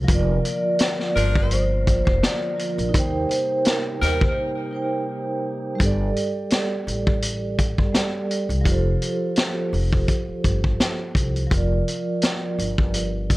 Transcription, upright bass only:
0.09 F1
1.16 G1
2.07 F1
2.78 A#1
2.94 D#2
4.02 D#2
5.80 G1
6.87 A1
7.78 G1
8.49 C2
8.66 F1
9.73 F1
10.28 muted upright bass stroke
10.44 G1
11.15 C2
11.51 F1
12.59 G1

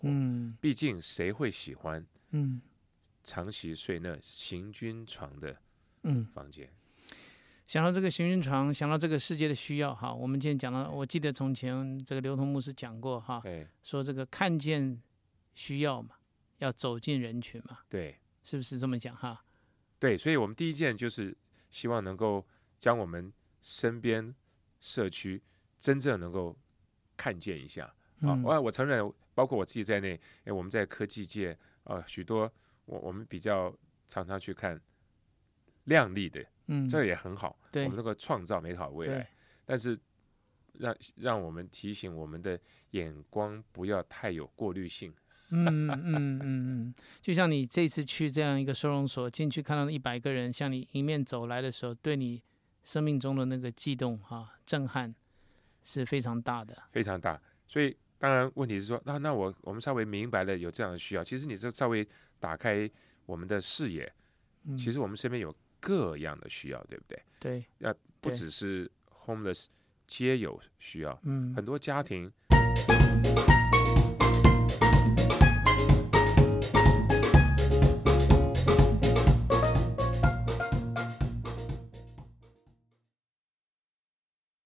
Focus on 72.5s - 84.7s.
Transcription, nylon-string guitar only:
72.51 C#4 F4 A#4
72.88 C#4 F4 A#4
73.23 C#4 F4 G#4
73.71 D#4 F4 A#4
73.84 D#4 F4 A#4
74.19 D#4 F4 A#4
74.44 D#4 F4 A#4
74.81 D#4 F4 A#4
75.16 D#4 F4 C#5
75.64 C#4 D#4 G#4
75.76 C#4 D#4 G#4
76.12 C#4 D#4 G#4
76.37 C#4 D#4 G#4
76.73 C#4 D#4 G#4
77.09 C#4 D#4 G#4
77.57 C#4 F4 G#4
77.70 C#4 F4 G#4
78.05 C#4 F4 G#4
78.29 C#4 F4 G#4
78.66 C#4 F4 G#4
79.02 C#4 F4 G#4
79.50 C#4 F4 A#4
79.62 C#4 F4 A#4
79.98 C#4 F4 C5
80.46 C#4 F4 A#4
80.59 C#4 F4 A#4
81.43 D#4 F4 A#4
81.56 D#4 F4 A#4
81.92 D#4 F4 A#4
82.40 D#4 F4 A#4
82.54 D#4 F4 A#4

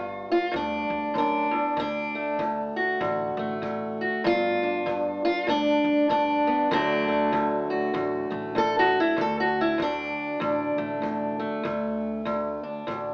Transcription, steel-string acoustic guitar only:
Already playing: G2 F4
0.32 F4
0.52 G2
0.56 D4
1.14 F#2
1.18 D4
1.51 E2
1.77 D2 D4
2.15 A3
2.39 D2
2.76 F#4
3.01 D2
3.39 A3
3.62 D2
4.01 F#4
4.24 G2 F4
4.63 D4
4.86 G2
5.25 F4
5.47 G2 D4
6.09 G2 D4
6.47 B3
6.71 D2 D3 F#3 A3 D4
7.08 A3
7.32 D2
7.70 F#4
7.94 D2
8.30 A3
8.55 D2 A4
8.79 F#4
9.00 E4
9.17 D2
9.21 A4
9.40 F#4
9.61 E4
9.78 D2
9.82 D4
10.40 D2
10.78 A3
11.02 D2
11.39 A3
11.63 D2
12.25 D2
12.63 D4
12.87 D2

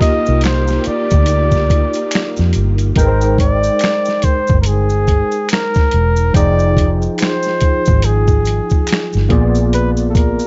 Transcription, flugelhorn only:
0.02 D#5
0.45 C5
0.87 D5
2.97 A#4
3.40 D5
4.24 C5
4.61 A#4
4.67 G#4
5.52 A#4
6.36 D5
7.21 C5
8.05 G#4
9.75 B4
10.10 A4
10.16 A#4

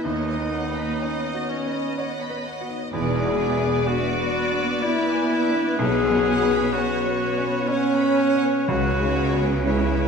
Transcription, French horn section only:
0.04 D#4
1.50 C#4
2.93 G#4
3.87 F#4
4.84 E4
5.79 G#4
6.74 F#4
7.68 C#4
8.69 F#4
9.65 E4

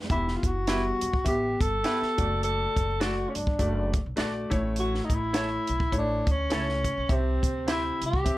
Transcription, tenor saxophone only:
0.11 E4
0.36 F4
0.46 F#4
1.28 G4
1.61 A4
2.44 A4
3.02 F#4
3.29 C#4
3.35 D4
4.79 F#4
5.05 D#4
5.15 E4
5.98 D4
6.31 C#4
7.13 C4
7.71 E4
8.06 G4

